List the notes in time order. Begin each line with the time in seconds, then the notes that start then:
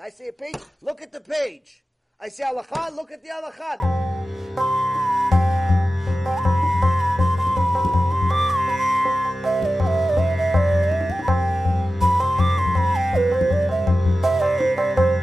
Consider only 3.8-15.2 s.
Already playing: C2 G2 C3
3.82 G5, tabla na, tabla ge
4.01 G2
4.55 C3 C6, tabla na
4.94 B5, tabla te
5.09 C3
5.31 G2 G5, tabla na, tabla ge
5.69 tabla tin, tabla ge
5.87 C3
6.07 tabla tin, tabla ge
6.26 G5, tabla na
6.38 C3 C6
6.44 B5, tabla na, tabla ge
6.63 tabla te
6.73 tabla ge
6.82 C6, tabla na, tabla ge
6.93 C2
7.00 B5
7.19 C6, tabla tin, tabla ge
7.38 C6, tabla na
7.46 G2, tabla ke
7.57 B5, tabla tin, tabla ge
7.75 tabla na
7.85 tabla ke
7.94 tabla na, tabla ge
8.00 C3
8.11 C6, tabla te
8.21 tabla ge
8.31 D6, tabla na
8.50 C3 C6
8.68 B5, tabla tin
8.78 C6
9.05 C2, tabla tin
9.25 tabla na
9.44 E5, tabla na
9.60 G2, tabla ke
9.65 D5
9.80 G5, tabla na, tabla ge
9.87 E5
10.09 C3 D5
10.17 E5, tabla tin, tabla ge
10.38 E5
10.54 D5, tabla na, tabla ge
10.65 C3
10.72 tabla ge
10.84 E5
10.92 tabla te
11.01 tabla te
11.10 G5, tabla ke
11.19 C2, tabla te
11.23 B5
11.28 G5, tabla na, tabla ge
11.65 tabla tin, tabla ge
11.69 G2
12.01 B5, tabla tin, tabla ge
12.20 C3 C6, tabla na
12.39 D6, tabla na, tabla ge
12.57 C6, tabla te
12.66 tabla ge
12.73 C3, tabla na, tabla ge
12.78 B5
12.96 G5
13.13 B4, tabla tin, tabla ge
13.26 C2
13.32 C5, tabla na
13.41 tabla ke
13.50 D5, tabla tin, tabla ge
13.69 E5, tabla na
13.79 G2
13.87 tabla na, tabla ge
14.05 tabla ge
14.23 E5, tabla na
14.31 C3
14.40 D5, tabla na
14.58 C5, tabla te
14.76 D5, tabla na
14.83 C3
14.96 C5, tabla na, tabla ge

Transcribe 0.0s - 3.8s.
I say a page, look at the page. I say halakha, look at the halakha.